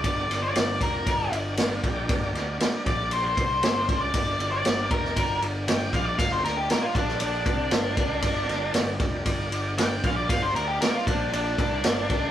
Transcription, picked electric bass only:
X:1
M:4/4
L:1/8
Q:1/4=117
K:Gm
V:1 name="Picked electric bass" clef=bass
G,,, G,,, G,,, F,,, G,,, G,,,2 B,,, | G,,, D,, z B,,,2 C,, G,,, ^C,, | G,,, G,,, G,,, F,,, G,,, G,,,2 B,,, | G,,, D,, z B,,,2 C,, G,,, ^C,, |
G,,, G,,, G,,, F,,, G,,, G,,,2 B,,, | G,,, D,, z B,,,2 C,, G,,, ^C,, |]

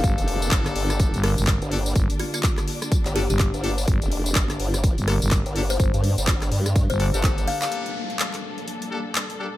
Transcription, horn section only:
X:1
M:4/4
L:1/16
Q:"Swing 16ths" 1/4=125
K:Gm
V:1 name="Horn section"
[B,DGA]8- [B,DGA]2 [B,DGA] z3 [B,DGA] z | z8 z2 [B,DGA] z3 [B,DGA] z | z8 z2 [B,DGA] z3 [B,DGA] z | z8 z2 [B,DGA] [B,DGA]4 [B,DGA]- |
[B,DGA]2 z8 [B,DGA] z3 [B,DGA] z |]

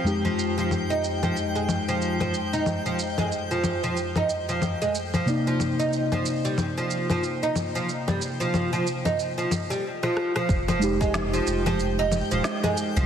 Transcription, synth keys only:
X:1
M:4/4
L:1/8
Q:"Swing 16ths" 1/4=92
K:Fdor
V:1 name="Synth keys"
[F,,A,EG]8- | [F,,A,EG]8 | [C,B,Ed]8- | [C,B,Ed]6 z2 |
z [A,EG]6- [A,EG] |]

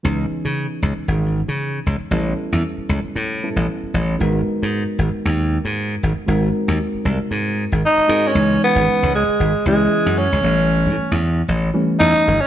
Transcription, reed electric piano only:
X:1
M:4/4
L:1/8
Q:"Swing 16ths" 1/4=115
K:G#m
V:1 name="Reed electric piano"
[E,B,CDG]8 | [=G,B,CE=A]4- [G,B,CEA] [G,B,CEA]3 | [G,B,DFA]8 | [G,^B,DFA]6- [G,B,DFA] [G,B,DFA] |
[E,G,B,CD]3 z2 [E,G,B,CE]2 z | [E,=G,=A,B,C]3 z2 [E,G,A,B,C]2 z |]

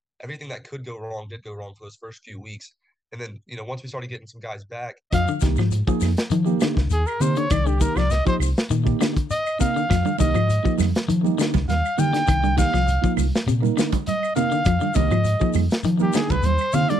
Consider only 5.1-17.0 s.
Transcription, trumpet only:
X:1
M:4/4
L:1/16
Q:1/4=101
K:Fdor
V:1 name="Trumpet"
f2 z8 z2 A B c _d | d G B d e c z6 e2 f2- | f2 e4 z6 f2 g2- | g2 f4 z6 e2 f2- |
f2 e4 z3 G A =B c2 f d |]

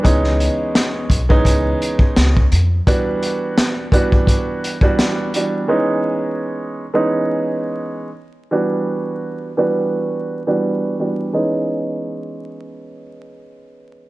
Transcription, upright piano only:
X:1
M:4/4
L:1/16
Q:"Swing 16ths" 1/4=85
K:C#m
V:1 name="Upright piano"
[E,G,B,CD]6 z [E,G,B,CD]6 z3 | [E,=G,B,=DF]6 [E,G,B,DF]4- [E,G,B,DF] [E,G,B,DF]3 [E,G,B,DF]2 | [E,G,B,CD]6 z [E,G,B,CD]6 z3 | [E,=G,B,=DF]6 [E,G,B,DF]4- [E,G,B,DF] [E,G,B,DF]3 [E,G,B,DF]2 |
[E,G,B,CD]16 |]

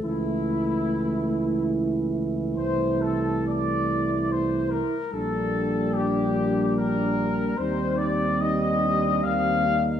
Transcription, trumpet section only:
X:1
M:3/4
L:1/8
Q:1/4=72
K:Aphr
V:1 name="Trumpet section"
E4 z2 | c A d2 c B | A2 G2 B2 | [K:Cdor] c d e2 f2 |]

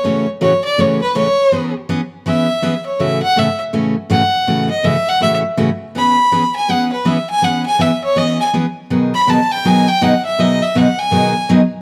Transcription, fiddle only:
X:1
M:4/4
L:1/8
Q:"Swing" 1/4=162
K:E
V:1 name="Fiddle"
c z c =d c B c2- | c z3 e3 c | e f e z3 f2- | f d e f e z3 |
b3 g f B e g | f g e c d g z2 | z b a =g ^g =g f e | d e f g3 z2 |]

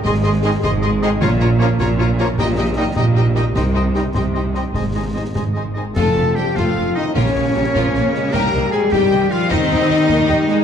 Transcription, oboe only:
X:1
M:6/8
L:1/8
Q:3/8=102
K:Bbdor
V:1 name="Oboe"
e e e e e e | d d d d d d | e e e e e e | e e e e e e |
e e e e e e | =A2 G F2 E | D6 | B2 A G2 F |
E6 |]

